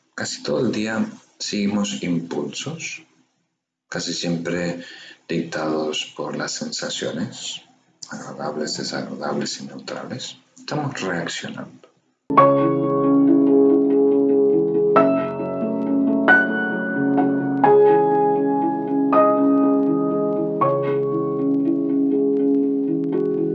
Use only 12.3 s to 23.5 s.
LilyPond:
<<
  \new Staff \with { instrumentName = "Felt piano" } { \time 6/8 \key cis \minor \tempo 4. = 42 <cis'' cis'''>2. | <e'' e'''>4. <fis'' fis'''>4 <fis' fis''>8 | <gis' gis''>4. <dis'' dis'''>4. | <cis'' cis'''>4. r4 fis'8 | }
  \new Staff \with { instrumentName = "Felt piano" } { \clef bass \time 6/8 \key cis \minor <cis, cis>16 e16 gis16 cis'16 e'16 gis'16 e'16 gis'16 cis'16 gis16 e16 gis16 | <fis,, fis,>16 cis16 fis16 a16 cis'16 a16 fis16 a16 fis16 cis16 fis16 cis16 | <cis, cis>16 e16 gis16 cis'16 e'16 cis'16 gis16 cis'16 gis16 e16 gis16 e16 | <cis, cis>16 gis16 e16 cis'16 e'16 cis'16 gis16 cis'16 gis16 e16 gis16 e16 | }
>>